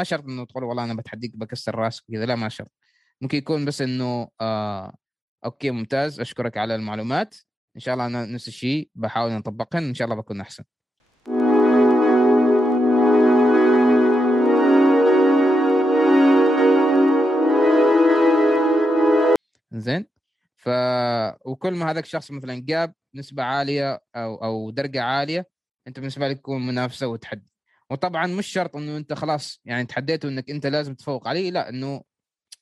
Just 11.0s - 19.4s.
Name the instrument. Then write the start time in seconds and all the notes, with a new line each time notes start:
analog synth pad
11.25 B3 D#4 F#4 G#4
12.01 B3 D#4 F#4 G#4
12.77 B3 D#4 F#4 G#4
13.54 B3 D#4 F#4 G#4
14.29 C#4 D#4 F#4 A#4
15.06 C#4 D#4 F#4 A#4
15.82 C#4 D#4 F#4 A#4
16.57 C#4 D#4 F#4 A#4
17.34 D#4 E4 G#4 B4
18.09 D#4 E4 G#4 B4
18.85 D#4 E4 G#4 B4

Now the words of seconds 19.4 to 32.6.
زين ف وكل ما هذاك الشخص مثلا جاب نسبة عالية أو أو درجة عالية أنت بالنسبة لك تكون منافسة وتحدي. وطبعا مش شرط إنه أنت خلاص يعني تحديته انك أنت لازم تفوق عليه لا إنه